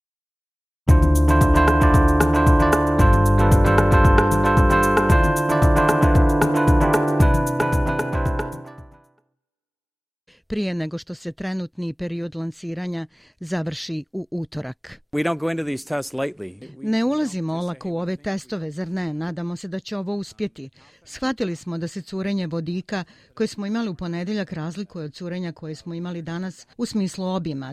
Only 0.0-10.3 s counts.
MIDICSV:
0, 0, Header, 1, 4, 480
1, 0, Start_track
1, 0, Tempo, 526316
1, 810, Time_signature, 4, 2, 24, 8
1, 9368, End_track
2, 0, Start_track
2, 0, Title_t, "Tine electric piano"
2, 0, Program_c, 0, 4
2, 800, Note_on_c, 0, 50, 78
2, 807, Note_on_c, 0, 62, 74
2, 814, Note_on_c, 0, 64, 73
2, 821, Note_on_c, 0, 65, 75
2, 828, Note_on_c, 0, 72, 91
2, 1004, Control_c, 0, 64, 127
2, 1095, Note_off_c, 0, 50, 0
2, 1098, Note_off_c, 0, 62, 0
2, 1102, Note_off_c, 0, 64, 0
2, 1105, Note_off_c, 0, 65, 0
2, 1109, Note_off_c, 0, 72, 0
2, 1165, Note_on_c, 0, 50, 83
2, 1171, Note_on_c, 0, 62, 76
2, 1179, Note_on_c, 0, 64, 77
2, 1186, Note_on_c, 0, 65, 73
2, 1192, Note_on_c, 0, 72, 90
2, 1360, Note_off_c, 0, 50, 0
2, 1363, Note_off_c, 0, 62, 0
2, 1367, Note_off_c, 0, 64, 0
2, 1370, Note_off_c, 0, 65, 0
2, 1373, Note_off_c, 0, 72, 0
2, 1404, Note_on_c, 0, 50, 86
2, 1411, Note_on_c, 0, 62, 79
2, 1418, Note_on_c, 0, 64, 80
2, 1425, Note_on_c, 0, 65, 82
2, 1431, Note_on_c, 0, 72, 99
2, 1599, Note_off_c, 0, 50, 0
2, 1603, Note_off_c, 0, 62, 0
2, 1606, Note_off_c, 0, 64, 0
2, 1610, Note_off_c, 0, 65, 0
2, 1613, Note_off_c, 0, 72, 0
2, 1644, Note_on_c, 0, 50, 86
2, 1651, Note_on_c, 0, 62, 77
2, 1658, Note_on_c, 0, 64, 77
2, 1664, Note_on_c, 0, 65, 78
2, 1671, Note_on_c, 0, 74, 94
2, 2029, Note_off_c, 0, 50, 0
2, 2033, Note_off_c, 0, 62, 0
2, 2036, Note_off_c, 0, 64, 0
2, 2039, Note_off_c, 0, 65, 0
2, 2043, Note_off_c, 0, 74, 0
2, 2125, Note_on_c, 0, 50, 83
2, 2131, Note_on_c, 0, 62, 78
2, 2138, Note_on_c, 0, 64, 80
2, 2145, Note_on_c, 0, 65, 77
2, 2152, Note_on_c, 0, 72, 92
2, 2319, Note_off_c, 0, 50, 0
2, 2323, Note_off_c, 0, 62, 0
2, 2326, Note_off_c, 0, 64, 0
2, 2330, Note_off_c, 0, 65, 0
2, 2333, Note_off_c, 0, 72, 0
2, 2364, Note_on_c, 0, 50, 82
2, 2371, Note_on_c, 0, 62, 75
2, 2378, Note_on_c, 0, 64, 74
2, 2384, Note_on_c, 0, 65, 74
2, 2392, Note_on_c, 0, 74, 88
2, 2655, Note_off_c, 0, 50, 0
2, 2659, Note_off_c, 0, 62, 0
2, 2662, Note_off_c, 0, 64, 0
2, 2665, Note_off_c, 0, 65, 0
2, 2669, Note_off_c, 0, 74, 0
2, 2720, Note_on_c, 0, 55, 81
2, 2727, Note_on_c, 0, 62, 73
2, 2734, Note_on_c, 0, 65, 80
2, 2740, Control_c, 0, 64, 0
2, 2740, Note_on_c, 0, 69, 75
2, 2747, Note_on_c, 0, 72, 90
2, 2885, Control_c, 0, 64, 127
2, 3015, Note_off_c, 0, 55, 0
2, 3018, Note_off_c, 0, 62, 0
2, 3022, Note_off_c, 0, 65, 0
2, 3025, Note_off_c, 0, 69, 0
2, 3028, Note_off_c, 0, 72, 0
2, 3084, Note_on_c, 0, 55, 86
2, 3091, Note_on_c, 0, 62, 78
2, 3098, Note_on_c, 0, 65, 77
2, 3105, Note_on_c, 0, 69, 76
2, 3111, Note_on_c, 0, 71, 88
2, 3279, Note_off_c, 0, 55, 0
2, 3282, Note_off_c, 0, 62, 0
2, 3286, Note_off_c, 0, 65, 0
2, 3289, Note_off_c, 0, 69, 0
2, 3293, Note_off_c, 0, 71, 0
2, 3325, Note_on_c, 0, 55, 88
2, 3332, Note_on_c, 0, 62, 80
2, 3338, Note_on_c, 0, 65, 78
2, 3345, Note_on_c, 0, 69, 82
2, 3352, Note_on_c, 0, 72, 97
2, 3519, Note_off_c, 0, 55, 0
2, 3523, Note_off_c, 0, 62, 0
2, 3526, Note_off_c, 0, 65, 0
2, 3530, Note_off_c, 0, 69, 0
2, 3533, Note_off_c, 0, 72, 0
2, 3564, Note_on_c, 0, 55, 85
2, 3571, Note_on_c, 0, 62, 81
2, 3578, Note_on_c, 0, 65, 80
2, 3585, Note_on_c, 0, 69, 81
2, 3592, Note_on_c, 0, 72, 96
2, 3949, Note_off_c, 0, 55, 0
2, 3953, Note_off_c, 0, 62, 0
2, 3956, Note_off_c, 0, 65, 0
2, 3960, Note_off_c, 0, 69, 0
2, 3963, Note_off_c, 0, 72, 0
2, 4045, Note_on_c, 0, 55, 82
2, 4051, Note_on_c, 0, 62, 74
2, 4058, Note_on_c, 0, 65, 80
2, 4065, Note_on_c, 0, 69, 75
2, 4072, Note_on_c, 0, 72, 96
2, 4240, Note_off_c, 0, 55, 0
2, 4243, Note_off_c, 0, 62, 0
2, 4246, Note_off_c, 0, 65, 0
2, 4250, Note_off_c, 0, 69, 0
2, 4253, Note_off_c, 0, 72, 0
2, 4283, Note_on_c, 0, 55, 82
2, 4290, Note_on_c, 0, 62, 76
2, 4297, Note_on_c, 0, 65, 78
2, 4304, Note_on_c, 0, 69, 77
2, 4311, Note_on_c, 0, 72, 94
2, 4575, Note_off_c, 0, 55, 0
2, 4578, Note_off_c, 0, 62, 0
2, 4582, Note_off_c, 0, 65, 0
2, 4585, Note_off_c, 0, 69, 0
2, 4589, Note_off_c, 0, 72, 0
2, 4640, Note_on_c, 0, 50, 82
2, 4647, Note_on_c, 0, 62, 75
2, 4654, Note_on_c, 0, 64, 78
2, 4660, Control_c, 0, 64, 0
2, 4661, Note_on_c, 0, 65, 76
2, 4668, Note_on_c, 0, 72, 93
2, 4809, Control_c, 0, 64, 127
2, 4935, Note_off_c, 0, 50, 0
2, 4938, Note_off_c, 0, 62, 0
2, 4942, Note_off_c, 0, 64, 0
2, 4945, Note_off_c, 0, 65, 0
2, 4949, Note_off_c, 0, 72, 0
2, 5005, Note_on_c, 0, 50, 86
2, 5012, Note_on_c, 0, 62, 74
2, 5018, Note_on_c, 0, 64, 80
2, 5025, Note_on_c, 0, 65, 75
2, 5032, Note_on_c, 0, 74, 93
2, 5200, Note_off_c, 0, 50, 0
2, 5203, Note_off_c, 0, 62, 0
2, 5206, Note_off_c, 0, 64, 0
2, 5210, Note_off_c, 0, 65, 0
2, 5213, Note_off_c, 0, 74, 0
2, 5245, Note_on_c, 0, 50, 89
2, 5252, Note_on_c, 0, 62, 83
2, 5259, Note_on_c, 0, 64, 81
2, 5266, Note_on_c, 0, 65, 78
2, 5272, Note_on_c, 0, 72, 96
2, 5440, Note_off_c, 0, 50, 0
2, 5443, Note_off_c, 0, 62, 0
2, 5447, Note_off_c, 0, 64, 0
2, 5450, Note_off_c, 0, 65, 0
2, 5453, Note_off_c, 0, 72, 0
2, 5485, Note_on_c, 0, 50, 86
2, 5492, Note_on_c, 0, 62, 80
2, 5499, Note_on_c, 0, 64, 82
2, 5506, Note_on_c, 0, 65, 83
2, 5513, Note_on_c, 0, 71, 96
2, 5870, Note_off_c, 0, 50, 0
2, 5873, Note_off_c, 0, 62, 0
2, 5877, Note_off_c, 0, 64, 0
2, 5880, Note_off_c, 0, 65, 0
2, 5884, Note_off_c, 0, 71, 0
2, 5965, Note_on_c, 0, 50, 83
2, 5972, Note_on_c, 0, 62, 78
2, 5979, Note_on_c, 0, 64, 76
2, 5986, Note_on_c, 0, 65, 79
2, 5993, Note_on_c, 0, 71, 95
2, 6160, Note_off_c, 0, 50, 0
2, 6163, Note_off_c, 0, 62, 0
2, 6167, Note_off_c, 0, 64, 0
2, 6170, Note_off_c, 0, 65, 0
2, 6174, Note_off_c, 0, 71, 0
2, 6205, Note_on_c, 0, 50, 87
2, 6212, Note_on_c, 0, 62, 75
2, 6219, Note_on_c, 0, 64, 76
2, 6226, Note_on_c, 0, 65, 81
2, 6233, Note_on_c, 0, 67, 94
2, 6496, Note_off_c, 0, 50, 0
2, 6499, Note_off_c, 0, 62, 0
2, 6503, Note_off_c, 0, 64, 0
2, 6506, Note_off_c, 0, 65, 0
2, 6510, Note_off_c, 0, 67, 0
2, 6560, Note_on_c, 0, 48, 80
2, 6567, Note_on_c, 0, 60, 76
2, 6574, Note_on_c, 0, 62, 76
2, 6581, Note_on_c, 0, 64, 75
2, 6582, Control_c, 0, 64, 0
2, 6588, Note_on_c, 0, 71, 92
2, 6764, Control_c, 0, 64, 127
2, 6855, Note_off_c, 0, 48, 0
2, 6858, Note_off_c, 0, 60, 0
2, 6862, Note_off_c, 0, 62, 0
2, 6865, Note_off_c, 0, 64, 0
2, 6869, Note_off_c, 0, 71, 0
2, 6925, Note_on_c, 0, 48, 86
2, 6932, Note_on_c, 0, 60, 77
2, 6939, Note_on_c, 0, 62, 79
2, 6946, Note_on_c, 0, 64, 76
2, 6953, Note_on_c, 0, 71, 92
2, 7120, Note_off_c, 0, 48, 0
2, 7123, Note_off_c, 0, 60, 0
2, 7127, Note_off_c, 0, 62, 0
2, 7130, Note_off_c, 0, 64, 0
2, 7134, Note_off_c, 0, 71, 0
2, 7165, Note_on_c, 0, 48, 86
2, 7172, Note_on_c, 0, 60, 81
2, 7179, Note_on_c, 0, 62, 80
2, 7186, Note_on_c, 0, 64, 80
2, 7193, Note_on_c, 0, 71, 99
2, 7360, Note_off_c, 0, 48, 0
2, 7363, Note_off_c, 0, 60, 0
2, 7367, Note_off_c, 0, 62, 0
2, 7370, Note_off_c, 0, 64, 0
2, 7374, Note_off_c, 0, 71, 0
2, 7406, Note_on_c, 0, 48, 86
2, 7413, Note_on_c, 0, 60, 81
2, 7420, Note_on_c, 0, 62, 80
2, 7427, Note_on_c, 0, 64, 80
2, 7433, Note_on_c, 0, 72, 99
2, 7790, Note_off_c, 0, 48, 0
2, 7794, Note_off_c, 0, 60, 0
2, 7797, Note_off_c, 0, 62, 0
2, 7801, Note_off_c, 0, 64, 0
2, 7804, Note_off_c, 0, 72, 0
2, 7885, Note_on_c, 0, 48, 85
2, 7892, Note_on_c, 0, 60, 79
2, 7899, Note_on_c, 0, 62, 77
2, 7906, Note_on_c, 0, 64, 79
2, 7913, Note_on_c, 0, 74, 96
2, 8080, Note_off_c, 0, 48, 0
2, 8083, Note_off_c, 0, 60, 0
2, 8087, Note_off_c, 0, 62, 0
2, 8090, Note_off_c, 0, 64, 0
2, 8094, Note_off_c, 0, 74, 0
2, 8125, Note_on_c, 0, 48, 85
2, 8132, Note_on_c, 0, 60, 78
2, 8139, Note_on_c, 0, 62, 79
2, 8146, Note_on_c, 0, 64, 78
2, 8153, Note_on_c, 0, 71, 92
2, 8416, Note_off_c, 0, 48, 0
2, 8419, Note_off_c, 0, 60, 0
2, 8423, Note_off_c, 0, 62, 0
2, 8426, Note_off_c, 0, 64, 0
2, 8430, Note_off_c, 0, 71, 0
2, 8503, Control_c, 0, 64, 0
2, 9368, End_track
3, 0, Start_track
3, 0, Title_t, "Fingered electric bass"
3, 0, Program_c, 1, 33
3, 809, Note_on_c, 1, 38, 78
3, 2693, Note_off_c, 1, 38, 0
3, 2729, Note_on_c, 1, 31, 83
3, 4613, Note_off_c, 1, 31, 0
3, 9368, End_track
4, 0, Start_track
4, 0, Title_t, "Drums"
4, 808, Note_on_c, 9, 64, 69
4, 809, Note_on_c, 9, 36, 110
4, 810, Note_on_c, 9, 82, 83
4, 900, Note_off_c, 9, 64, 0
4, 901, Note_off_c, 9, 36, 0
4, 901, Note_off_c, 9, 82, 0
4, 934, Note_on_c, 9, 63, 74
4, 937, Note_on_c, 9, 82, 54
4, 1025, Note_off_c, 9, 63, 0
4, 1028, Note_off_c, 9, 82, 0
4, 1052, Note_on_c, 9, 82, 91
4, 1143, Note_off_c, 9, 82, 0
4, 1172, Note_on_c, 9, 82, 54
4, 1176, Note_on_c, 9, 63, 59
4, 1263, Note_off_c, 9, 82, 0
4, 1267, Note_off_c, 9, 63, 0
4, 1285, Note_on_c, 9, 64, 80
4, 1288, Note_on_c, 9, 36, 90
4, 1290, Note_on_c, 9, 82, 87
4, 1376, Note_off_c, 9, 64, 0
4, 1380, Note_off_c, 9, 36, 0
4, 1382, Note_off_c, 9, 82, 0
4, 1418, Note_on_c, 9, 82, 51
4, 1419, Note_on_c, 9, 63, 76
4, 1509, Note_off_c, 9, 82, 0
4, 1510, Note_off_c, 9, 63, 0
4, 1529, Note_on_c, 9, 37, 90
4, 1529, Note_on_c, 9, 82, 84
4, 1530, Note_on_c, 9, 63, 65
4, 1620, Note_off_c, 9, 82, 0
4, 1621, Note_off_c, 9, 37, 0
4, 1621, Note_off_c, 9, 63, 0
4, 1654, Note_on_c, 9, 82, 53
4, 1657, Note_on_c, 9, 36, 96
4, 1745, Note_off_c, 9, 82, 0
4, 1748, Note_off_c, 9, 36, 0
4, 1768, Note_on_c, 9, 64, 76
4, 1771, Note_on_c, 9, 36, 108
4, 1774, Note_on_c, 9, 82, 65
4, 1859, Note_off_c, 9, 64, 0
4, 1862, Note_off_c, 9, 36, 0
4, 1865, Note_off_c, 9, 82, 0
4, 1898, Note_on_c, 9, 82, 52
4, 1989, Note_off_c, 9, 82, 0
4, 2010, Note_on_c, 9, 37, 91
4, 2014, Note_on_c, 9, 82, 91
4, 2016, Note_on_c, 9, 63, 69
4, 2102, Note_off_c, 9, 37, 0
4, 2105, Note_off_c, 9, 82, 0
4, 2107, Note_off_c, 9, 63, 0
4, 2139, Note_on_c, 9, 82, 52
4, 2230, Note_off_c, 9, 82, 0
4, 2247, Note_on_c, 9, 64, 71
4, 2250, Note_on_c, 9, 36, 90
4, 2250, Note_on_c, 9, 82, 62
4, 2338, Note_off_c, 9, 64, 0
4, 2341, Note_off_c, 9, 36, 0
4, 2341, Note_off_c, 9, 82, 0
4, 2369, Note_on_c, 9, 82, 49
4, 2374, Note_on_c, 9, 63, 70
4, 2460, Note_off_c, 9, 82, 0
4, 2465, Note_off_c, 9, 63, 0
4, 2485, Note_on_c, 9, 82, 85
4, 2488, Note_on_c, 9, 37, 90
4, 2576, Note_off_c, 9, 82, 0
4, 2579, Note_off_c, 9, 37, 0
4, 2614, Note_on_c, 9, 82, 52
4, 2705, Note_off_c, 9, 82, 0
4, 2729, Note_on_c, 9, 36, 110
4, 2729, Note_on_c, 9, 64, 67
4, 2729, Note_on_c, 9, 82, 82
4, 2820, Note_off_c, 9, 36, 0
4, 2820, Note_off_c, 9, 64, 0
4, 2821, Note_off_c, 9, 82, 0
4, 2854, Note_on_c, 9, 63, 74
4, 2855, Note_on_c, 9, 82, 55
4, 2946, Note_off_c, 9, 63, 0
4, 2946, Note_off_c, 9, 82, 0
4, 2970, Note_on_c, 9, 82, 94
4, 3061, Note_off_c, 9, 82, 0
4, 3090, Note_on_c, 9, 82, 54
4, 3096, Note_on_c, 9, 63, 57
4, 3182, Note_off_c, 9, 82, 0
4, 3187, Note_off_c, 9, 63, 0
4, 3205, Note_on_c, 9, 64, 83
4, 3208, Note_on_c, 9, 36, 85
4, 3208, Note_on_c, 9, 82, 91
4, 3296, Note_off_c, 9, 64, 0
4, 3299, Note_off_c, 9, 36, 0
4, 3299, Note_off_c, 9, 82, 0
4, 3337, Note_on_c, 9, 82, 49
4, 3339, Note_on_c, 9, 63, 76
4, 3428, Note_off_c, 9, 82, 0
4, 3430, Note_off_c, 9, 63, 0
4, 3448, Note_on_c, 9, 82, 83
4, 3449, Note_on_c, 9, 37, 90
4, 3450, Note_on_c, 9, 63, 66
4, 3539, Note_off_c, 9, 82, 0
4, 3540, Note_off_c, 9, 37, 0
4, 3541, Note_off_c, 9, 63, 0
4, 3573, Note_on_c, 9, 82, 51
4, 3576, Note_on_c, 9, 36, 96
4, 3664, Note_off_c, 9, 82, 0
4, 3668, Note_off_c, 9, 36, 0
4, 3688, Note_on_c, 9, 64, 76
4, 3691, Note_on_c, 9, 36, 107
4, 3693, Note_on_c, 9, 82, 64
4, 3779, Note_off_c, 9, 64, 0
4, 3782, Note_off_c, 9, 36, 0
4, 3784, Note_off_c, 9, 82, 0
4, 3814, Note_on_c, 9, 37, 99
4, 3818, Note_on_c, 9, 82, 49
4, 3905, Note_off_c, 9, 37, 0
4, 3909, Note_off_c, 9, 82, 0
4, 3934, Note_on_c, 9, 82, 93
4, 3936, Note_on_c, 9, 63, 73
4, 4025, Note_off_c, 9, 82, 0
4, 4028, Note_off_c, 9, 63, 0
4, 4058, Note_on_c, 9, 82, 51
4, 4150, Note_off_c, 9, 82, 0
4, 4167, Note_on_c, 9, 64, 71
4, 4169, Note_on_c, 9, 36, 95
4, 4169, Note_on_c, 9, 82, 64
4, 4258, Note_off_c, 9, 64, 0
4, 4260, Note_off_c, 9, 82, 0
4, 4261, Note_off_c, 9, 36, 0
4, 4289, Note_on_c, 9, 82, 54
4, 4295, Note_on_c, 9, 63, 72
4, 4381, Note_off_c, 9, 82, 0
4, 4386, Note_off_c, 9, 63, 0
4, 4405, Note_on_c, 9, 82, 87
4, 4496, Note_off_c, 9, 82, 0
4, 4533, Note_on_c, 9, 37, 93
4, 4534, Note_on_c, 9, 82, 54
4, 4624, Note_off_c, 9, 37, 0
4, 4625, Note_off_c, 9, 82, 0
4, 4648, Note_on_c, 9, 64, 71
4, 4649, Note_on_c, 9, 36, 117
4, 4650, Note_on_c, 9, 82, 85
4, 4740, Note_off_c, 9, 64, 0
4, 4741, Note_off_c, 9, 36, 0
4, 4742, Note_off_c, 9, 82, 0
4, 4774, Note_on_c, 9, 63, 76
4, 4777, Note_on_c, 9, 82, 55
4, 4865, Note_off_c, 9, 63, 0
4, 4868, Note_off_c, 9, 82, 0
4, 4891, Note_on_c, 9, 82, 94
4, 4983, Note_off_c, 9, 82, 0
4, 5012, Note_on_c, 9, 82, 58
4, 5016, Note_on_c, 9, 63, 56
4, 5103, Note_off_c, 9, 82, 0
4, 5107, Note_off_c, 9, 63, 0
4, 5125, Note_on_c, 9, 64, 84
4, 5128, Note_on_c, 9, 36, 87
4, 5130, Note_on_c, 9, 82, 84
4, 5216, Note_off_c, 9, 64, 0
4, 5220, Note_off_c, 9, 36, 0
4, 5221, Note_off_c, 9, 82, 0
4, 5257, Note_on_c, 9, 82, 51
4, 5259, Note_on_c, 9, 63, 75
4, 5349, Note_off_c, 9, 82, 0
4, 5350, Note_off_c, 9, 63, 0
4, 5369, Note_on_c, 9, 37, 87
4, 5369, Note_on_c, 9, 82, 85
4, 5370, Note_on_c, 9, 63, 65
4, 5460, Note_off_c, 9, 82, 0
4, 5461, Note_off_c, 9, 37, 0
4, 5461, Note_off_c, 9, 63, 0
4, 5493, Note_on_c, 9, 82, 52
4, 5497, Note_on_c, 9, 36, 100
4, 5585, Note_off_c, 9, 82, 0
4, 5588, Note_off_c, 9, 36, 0
4, 5608, Note_on_c, 9, 64, 80
4, 5611, Note_on_c, 9, 36, 109
4, 5614, Note_on_c, 9, 82, 64
4, 5699, Note_off_c, 9, 64, 0
4, 5703, Note_off_c, 9, 36, 0
4, 5705, Note_off_c, 9, 82, 0
4, 5738, Note_on_c, 9, 82, 51
4, 5829, Note_off_c, 9, 82, 0
4, 5851, Note_on_c, 9, 37, 93
4, 5854, Note_on_c, 9, 82, 94
4, 5856, Note_on_c, 9, 63, 74
4, 5942, Note_off_c, 9, 37, 0
4, 5945, Note_off_c, 9, 82, 0
4, 5947, Note_off_c, 9, 63, 0
4, 5979, Note_on_c, 9, 82, 52
4, 6070, Note_off_c, 9, 82, 0
4, 6087, Note_on_c, 9, 64, 70
4, 6090, Note_on_c, 9, 36, 93
4, 6090, Note_on_c, 9, 82, 61
4, 6178, Note_off_c, 9, 64, 0
4, 6181, Note_off_c, 9, 36, 0
4, 6181, Note_off_c, 9, 82, 0
4, 6209, Note_on_c, 9, 82, 50
4, 6213, Note_on_c, 9, 63, 73
4, 6301, Note_off_c, 9, 82, 0
4, 6305, Note_off_c, 9, 63, 0
4, 6325, Note_on_c, 9, 82, 86
4, 6328, Note_on_c, 9, 37, 90
4, 6416, Note_off_c, 9, 82, 0
4, 6419, Note_off_c, 9, 37, 0
4, 6454, Note_on_c, 9, 82, 51
4, 6545, Note_off_c, 9, 82, 0
4, 6568, Note_on_c, 9, 64, 72
4, 6569, Note_on_c, 9, 36, 113
4, 6569, Note_on_c, 9, 82, 86
4, 6659, Note_off_c, 9, 64, 0
4, 6660, Note_off_c, 9, 36, 0
4, 6661, Note_off_c, 9, 82, 0
4, 6693, Note_on_c, 9, 63, 75
4, 6696, Note_on_c, 9, 82, 57
4, 6785, Note_off_c, 9, 63, 0
4, 6787, Note_off_c, 9, 82, 0
4, 6810, Note_on_c, 9, 82, 96
4, 6902, Note_off_c, 9, 82, 0
4, 6931, Note_on_c, 9, 82, 57
4, 6932, Note_on_c, 9, 37, 91
4, 6935, Note_on_c, 9, 63, 58
4, 7022, Note_off_c, 9, 82, 0
4, 7023, Note_off_c, 9, 37, 0
4, 7026, Note_off_c, 9, 63, 0
4, 7044, Note_on_c, 9, 64, 81
4, 7048, Note_on_c, 9, 36, 91
4, 7049, Note_on_c, 9, 82, 89
4, 7135, Note_off_c, 9, 64, 0
4, 7139, Note_off_c, 9, 36, 0
4, 7140, Note_off_c, 9, 82, 0
4, 7177, Note_on_c, 9, 82, 51
4, 7178, Note_on_c, 9, 63, 74
4, 7268, Note_off_c, 9, 82, 0
4, 7269, Note_off_c, 9, 63, 0
4, 7288, Note_on_c, 9, 82, 80
4, 7289, Note_on_c, 9, 37, 86
4, 7289, Note_on_c, 9, 63, 66
4, 7379, Note_off_c, 9, 82, 0
4, 7380, Note_off_c, 9, 37, 0
4, 7380, Note_off_c, 9, 63, 0
4, 7412, Note_on_c, 9, 82, 52
4, 7416, Note_on_c, 9, 36, 99
4, 7504, Note_off_c, 9, 82, 0
4, 7507, Note_off_c, 9, 36, 0
4, 7527, Note_on_c, 9, 64, 74
4, 7531, Note_on_c, 9, 36, 102
4, 7532, Note_on_c, 9, 82, 69
4, 7619, Note_off_c, 9, 64, 0
4, 7622, Note_off_c, 9, 36, 0
4, 7624, Note_off_c, 9, 82, 0
4, 7653, Note_on_c, 9, 37, 101
4, 7657, Note_on_c, 9, 82, 48
4, 7744, Note_off_c, 9, 37, 0
4, 7748, Note_off_c, 9, 82, 0
4, 7773, Note_on_c, 9, 82, 94
4, 7775, Note_on_c, 9, 63, 73
4, 7864, Note_off_c, 9, 82, 0
4, 7867, Note_off_c, 9, 63, 0
4, 7899, Note_on_c, 9, 82, 51
4, 7990, Note_off_c, 9, 82, 0
4, 8007, Note_on_c, 9, 64, 70
4, 8010, Note_on_c, 9, 36, 96
4, 8010, Note_on_c, 9, 82, 64
4, 8098, Note_off_c, 9, 64, 0
4, 8101, Note_off_c, 9, 36, 0
4, 8101, Note_off_c, 9, 82, 0
4, 8129, Note_on_c, 9, 82, 52
4, 8134, Note_on_c, 9, 63, 73
4, 8221, Note_off_c, 9, 82, 0
4, 8225, Note_off_c, 9, 63, 0
4, 8245, Note_on_c, 9, 82, 91
4, 8336, Note_off_c, 9, 82, 0
4, 8372, Note_on_c, 9, 37, 92
4, 8373, Note_on_c, 9, 82, 52
4, 8463, Note_off_c, 9, 37, 0
4, 8464, Note_off_c, 9, 82, 0
4, 9368, End_track
0, 0, End_of_file